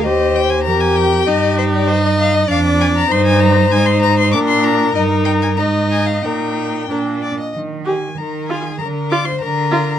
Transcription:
X:1
M:2/4
L:1/16
Q:1/4=98
K:Eb
V:1 name="Violin"
e2 g a b a g2 | e2 c d c e f e | f2 a b c' a b2 | a c' b c' d' c' b2 |
e2 g a b2 a f | g6 z2 | z2 a2 b2 a2 | b2 d' c' b4 |]
V:2 name="Violin"
c4 B4 | G4 e4 | d4 c4- | c4 B4- |
B4 e4 | B4 B2 d e | z2 A2 B2 A2 | B2 d c B4 |]
V:3 name="Viola"
G4 G4 | E8 | D4 E4 | E4 D4 |
E4 E4 | E4 D2 z2 | z2 G z3 F z | z2 F z3 F z |]
V:4 name="Cello" clef=bass
E,,4 F,,4 | G,,8 | F,,4 G,,4 | A,,4 B,,4 |
G,,4 A,,4 | B,,4 B,,2 z2 | E,4 E,4 | D,4 D,4 |]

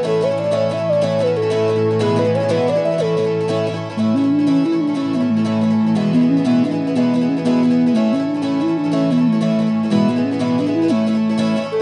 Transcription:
X:1
M:6/8
L:1/16
Q:3/8=122
K:A
V:1 name="Soft synth lead"
A2 c2 d2 c2 e2 d2 | c2 B2 A2 A6 | G2 B2 c2 B2 d2 e2 | A8 z4 |
A,2 C2 D2 C2 E2 D2 | C2 B,2 A,2 A,6 | G,2 B,2 C3/2 C/2 B,2 D2 C2 | B,2 B,2 C2 B,6 |
A,2 C2 D2 C2 E2 D2 | C2 B,2 A,2 A,6 | G,2 B,2 C2 B,2 D2 E2 | A,8 z2 A2 |]
V:2 name="Bouzouki"
A,2 C2 D3/2 D/2 C2 E4 | C2 B,2 A,2 A,6 | G,2 B,2 C2 B,2 D2 E2 | A,8 z4 |
z12 | z12 | z12 | z12 |
z12 | z12 | z12 | z8 z2 A,2 |]
V:3 name="Twelve-string acoustic guitar"
[A,,E,A,CE]2 [E,A,CE] [A,CE]2 [A,CE] [A,,E,A,CE]2 [E,A,CE] [A,CE]2 [A,CE] | [A,,E,A,CE]2 [E,A,CE] [A,CE]2 [A,CE] [A,,E,A,CE]2 [E,A,CE] [A,CE]2 [A,CE] | [E,,B,,E,G,B,E]2 [E,G,B,E] [E,G,B,E]2 [E,G,B,E] [E,,B,,E,G,B,E]2 [E,G,B,E] [E,G,B,E]2 [E,G,B,E] | [A,,E,A,CE]2 [E,A,CE] [A,CE]2 [A,CE] [A,,E,A,CE]2 [E,A,CE] [A,CE]2 [A,CE] |
[A,,E,A,CE]2 [E,A,CE] [A,CE]2 [A,CE] [A,,E,A,CE]2 [E,A,CE] [A,CE]2 [A,CE] | [A,,E,A,CE]2 [E,A,CE] [A,CE]2 [A,CE] [A,,E,A,CE]2 [E,A,CE] [A,CE]2 [A,CE] | [E,,B,,E,G,B,E]2 [E,G,B,E] [E,G,B,E]2 [E,G,B,E] [E,,B,,E,G,B,E]2 [E,G,B,E] [E,G,B,E]2 [E,G,B,E] | [E,,B,,E,G,B,E]2 [E,G,B,E] [E,G,B,E]2 [E,G,B,E] [E,,B,,E,G,B,E]2 [E,G,B,E] [E,G,B,E]2 [E,G,B,E] |
[A,,E,A,CE]2 [E,A,CE] [A,CE]2 [A,CE] [A,,E,A,CE]2 [E,A,CE] [A,CE]2 [A,CE] | [A,,E,A,CE]2 [E,A,CE] [A,CE]2 [A,CE] [A,,E,A,CE]2 [E,A,CE] [A,CE]2 [A,CE] | [E,,B,,E,G,B,E]2 [E,G,B,E] [E,G,B,E]2 [E,G,B,E] [E,,B,,E,G,B,E]2 [E,G,B,E] [E,G,B,E]2 [E,G,B,E] | [A,,E,A,CE]2 [E,A,CE] [A,CE]2 [A,CE] [A,,E,A,CE]2 [E,A,CE] [A,CE]2 z |]
V:4 name="String section" clef=bass
[A,,E,]12- | [A,,E,]12- | [A,,E,]12- | [A,,E,]12 |
[A,,E,]12- | [A,,E,]12- | [A,,E,]12- | [A,,E,]12 |
[A,,E,]12- | [A,,E,]12- | [A,,E,]12- | [A,,E,]12 |]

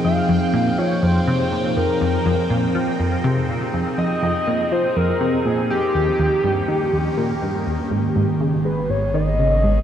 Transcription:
X:1
M:4/4
L:1/8
Q:1/4=122
K:Fm
V:1 name="Synth texture"
g8- | g8- | g8- | g8 |
[K:G#m] z8 |]
V:2 name="Analog synth lead"
f3 d c3 B- | B3 z4 z | e3 c B2 A G- | G6- G z |
[K:G#m] z3 B c d3 |]
V:3 name="Ambient pad"
[F,CEA]8- | [F,CEA]8- | [F,CEA]8 | [E,B,DG]8 |
[K:G#m] [D,G,B,G]8 |]
V:4 name="Synth arpeggio sound" clef=bass
F,, F,, B,, F, F,, C, B,, F,, | F,, F,, B,, F, F,, C, B,, F,, | F,, F,, B,, F, F,, C, B,, F,, | E,, E,, G,, E, E,, B,, G,, E,, |
[K:G#m] G,, G,, C, G, G,, D, C, G,, |]
V:5 name="Analog synth bass" clef=bass
z8 | z8 | z8 | z8 |
[K:G#m] G,,,8 |]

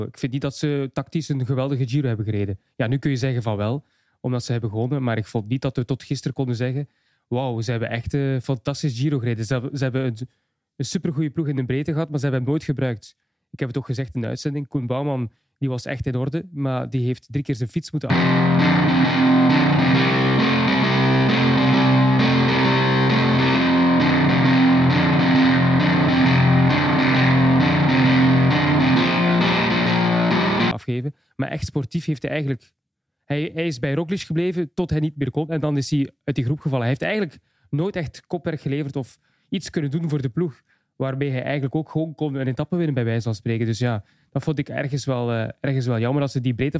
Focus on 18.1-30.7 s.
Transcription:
X:1
M:4/4
L:1/8
Q:"Swing" 1/4=133
K:F
V:1 name="Overdriven electric guitar" clef=bass
[F,,C,]2 [F,,D,] [F,,C,] [F,,C,]2 [F,,D,] [F,,C,] | [C,G,]2 [C,A,] [C,G,] [C,G,]2 [C,A,] [C,G,] | [C,G,]2 [C,A,] [C,G,] [C,G,]2 [C,A,] [C,G,] | [F,,C,]2 [F,,D,] [F,,C,] [F,,C,]2 [F,,D,] [F,,C,] |
[F,,C,]2 [F,,D,] [F,,C,] [F,,C,]2 [F,,D,] [F,,C,] | [F,,C,]2 [F,,D,] [F,,C,] [F,,C,]2 [F,,D,] [F,,C,] | [B,,F,]2 [B,,G,] [B,,F,] [B,,F,]2 [B,,G,] [B,,F,] |]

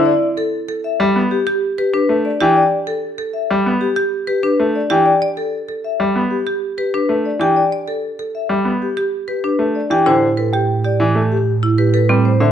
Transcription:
X:1
M:4/4
L:1/16
Q:1/4=96
K:Gmix
V:1 name="Celesta"
z16 | z16 | z16 | z16 |
z3 g z12 |]
V:2 name="Vibraphone"
d z A z2 e z2 G z2 G B z d g | d z A z2 e z2 G z2 G B z d g | d z A z2 e z2 G z2 G B z d g | d z A z2 e z2 G z2 G B z d g |
c z A z2 d z2 G z2 G B z c e |]
V:3 name="Marimba"
z2 A z A z4 G z B D z2 G | z2 A z A z4 G z B D z2 G | z d A z A z4 G z B D z2 G | z d A z A z4 G z B D z2 G |
E z B G z G z4 E B A C z2 |]
V:4 name="Grand piano" clef=bass
z6 G, B, z4 z A, z E, | z6 G, B, z4 z A, z E, | z6 G, B, z4 z A, z E, | z6 G, B, z4 z A, z E, |
D, z4 z E, A, z4 z G, z D, |]
V:5 name="Double bass" clef=bass
z16 | z16 | z16 | z16 |
A,,16 |]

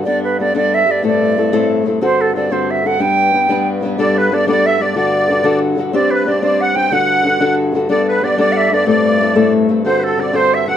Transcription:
X:1
M:6/8
L:1/16
Q:3/8=123
K:G
V:1 name="Accordion"
z12 | z12 | z12 | z12 |
d2 B2 d2 d2 e2 d2 | d8 z4 | d2 B2 d2 d2 f2 g2 | f8 z4 |
d2 B2 d2 d4 d2 | d6 d2 z4 | c2 A2 d2 c2 e2 f2 |]
V:2 name="Flute"
d2 B2 d2 d2 e2 d2 | d8 z4 | c2 A2 d2 c2 e2 f2 | g8 z4 |
d2 B2 d2 d2 e3/2 e/2 d2 | d8 z4 | d2 B2 d2 d2 f2 g2 | f8 z4 |
d2 B2 d2 d3/2 f/2 e2 d2 | d8 z4 | c3/2 B/2 A2 d2 c2 e2 f2 |]
V:3 name="Steel-string acoustic guitar"
[G,B,DA]4 [G,B,DA]2 [G,B,DA]4 [G,B,DA]2 | [A,,A,CEA]4 [A,CEA]2 [A,,A,CEA]4 [A,CEA]2 | [D,CFA]4 [D,CFA]2 [D,CFA]4 [D,CFA]2 | [G,B,DB]4 [G,B,DB]2 [G,B,DB]4 [G,B,DB]2 |
[G,B,DA]4 [G,B,DA]2 [G,B,DA]4 [G,B,DA]2 | [D,DFA]4 [D,DFA]2 [D,DFA]4 [D,DFA]2 | [CDGc]4 [CDGc]2 [CDGc]4 [CDGc]2 | [D,DFA]4 [D,DFA]2 [D,DFA]4 [D,DFA]2 |
[G,B,DA]4 [G,B,DA]2 [G,B,DA]4 [G,B,DA]2 | [A,,A,CEA]4 [A,CEA]2 [A,,A,CEA]4 [A,CEA]2 | [D,CFA]4 [D,CFA]2 [D,CFA]4 [D,CFA]2 |]
V:4 name="Harmonium" clef=bass
G,,12- | G,,12- | G,,12- | G,,12 |
G,,12- | G,,12- | G,,12- | G,,12 |
G,,12- | G,,12- | G,,12 |]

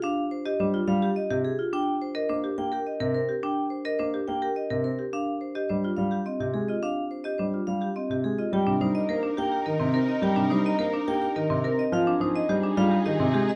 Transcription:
X:1
M:3/4
L:1/16
Q:1/4=106
K:Cm
V:1 name="Vibraphone"
f z c e c z f G e z A z | g z c e c z g G e z B z | g z c e c z g G e z B z | f z c e c z f G e z A e |
f z c e c z f G e z A e | g z c e c z g G e z B e | g z c e c z g G e z B e | f z c e c z f G e z A e |]
V:2 name="Marimba"
D z2 G D F z G z G z F | D z2 B D G z B z B z G | D z2 B D G z B z B z G | D z2 G D F z G C G z F |
D z2 G D F z G C G z F | G D E z B D G z B C B z | G D E z B D G z B C B z | F D E z G D F z G C G z |]
V:3 name="String section"
z12 | z12 | z12 | z12 |
z12 | [EB]12- | [EB]8- [EB]3 z | [EA]12 |]
V:4 name="Grand piano" clef=bass
z4 G, z G, z2 C, z2 | z4 B, z B, z2 C, C z | z4 B, z B, z2 C, C z | z4 G, z G, z2 C, A, z |
z4 G, z G, z2 C, A, z | G, C, G, z B, z B, z E, C, C z | G, C, G, z B, z B, z E, C, C z | F, z F, z G, z G, z E, C, A, z |]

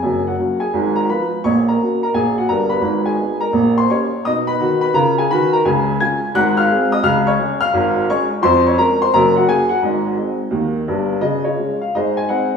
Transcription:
X:1
M:4/4
L:1/8
Q:"Swing" 1/4=172
K:G#dor
V:1 name="Grand piano"
[_A_a] [Ff]2 [Gg]2 [^A^a] [_c_c']2 | [cc'] [Aa]2 [Aa] [Gg] [Ff] [Aa] [Bb]- | [Bb] [Gg]2 [Aa]2 [^B^b] [_d_d']2 | [dd'] [Bb]2 [Bb] [Aa] [Gg] [Bb] [Aa] |
[K:Db] [Aa]2 [aa']2 [gg'] [ff']2 [ee'] | [ff'] [dd']2 [ff']3 [dd'] z | [cc'] [dd'] [Bb] [cc'] [Bb] [Gg] [Aa] [Gg] | [Ee]6 z2 |
[Ae] [FAd]2 f [Ace] a [ceg]2 |]
V:2 name="Grand piano" clef=bass
[F,,,F,,]2 [F,A,C]2 [_A,,,_A,,]2 [=F,_C=F]2 | [A,,,A,,]2 [A,CF]2 [A,,,A,,]2 [=G,,,=G,,]2 | [G,,,G,,]2 [B,DG]2 [_B,,,_B,,]2 [_B,_D=G]2 | [B,,D]2 [D,F]2 [C,E]2 [D,F]2 |
[K:Db] [D,,D,]2 [A,DF]2 [A,,,A,,]2 [A,CA]2 | [D,,D,]2 [A,DA]2 [A,,,A,,]2 [A,DA]2 | [F,,F,]2 [A,DA]2 [G,,,G,,]2 [B,DG]2 | [A,,,A,,]2 [A,CE]2 [E,,E,]2 [=G,,,=G,,]2 |
D,2 [A,DF]2 A,,2 [A,CE]2 |]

